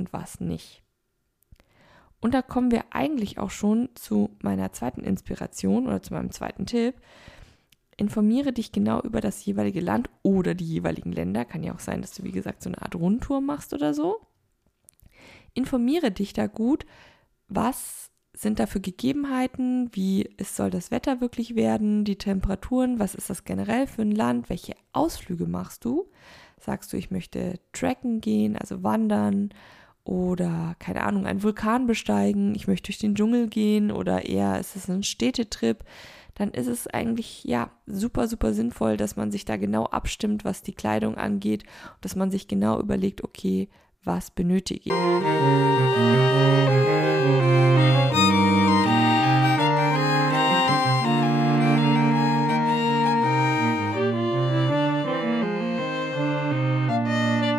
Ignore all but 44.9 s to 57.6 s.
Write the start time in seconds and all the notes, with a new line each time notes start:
Already playing: F3 A#4 C6
45.04 F4
45.22 D#3 G4 A#4 A#5
45.41 C#3
45.77 C3
45.95 A#2 D#5
46.14 C3
46.32 C#3
46.67 C3 G#4 C5 G#5
46.86 D#3
47.03 G4 C5
47.22 C#3
47.40 C3 F4 G5
47.76 D#4 F5
47.94 C#4
48.12 G2 D#4 A#4 D#6
48.32 D6
48.68 C6
48.85 A#2 G4 A#5
49.22 C3 G#5
49.41 G5
49.58 D3 D4 A#4 F5
49.77 G5
49.93 C4 G#4 G#5
50.31 D#3 G4 A#5
50.50 F3
50.67 D3 C6
50.85 C3
51.03 D3 A#3 F4 A#5
51.23 G#5
51.59 G5
51.77 A#4 F5
51.95 G5
52.13 G#5
52.48 D#3 A#3 G5
52.67 A#5
52.86 D3
53.05 G#5
53.22 C3 D#4 G5
53.59 A#2
53.78 G#2
53.96 A#2 G4 D5
54.15 F4
54.33 C3
54.51 E4
54.69 D3 D4
55.05 E3 C4
55.24 A#3
55.42 F3 G#3 C5
55.61 A#3
55.78 D#3 C4
56.14 D3 D4
56.51 C3 D#4
56.88 A#2 D4 F5
57.06 D#5
57.42 D5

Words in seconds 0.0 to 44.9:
und was nicht. Und da kommen wir eigentlich auch schon zu meiner zweiten Inspiration oder zu meinem zweiten Tipp. Informiere dich genau über das jeweilige Land oder die jeweiligen Länder. Kann ja auch sein, dass du, wie gesagt, so eine Art Rundtour machst oder so. Informiere dich da gut, was sind da für Gegebenheiten, wie soll das Wetter wirklich werden, die Temperaturen, was ist das generell für ein Land, welche Ausflüge machst du? Sagst du, ich möchte tracken gehen, also wandern oder keine Ahnung, einen Vulkan besteigen, ich möchte durch den Dschungel gehen oder eher ist es ein Städtetrip, dann ist es eigentlich ja super, super sinnvoll, dass man sich da genau abstimmt, was die Kleidung angeht, dass man sich genau überlegt, okay, was benötige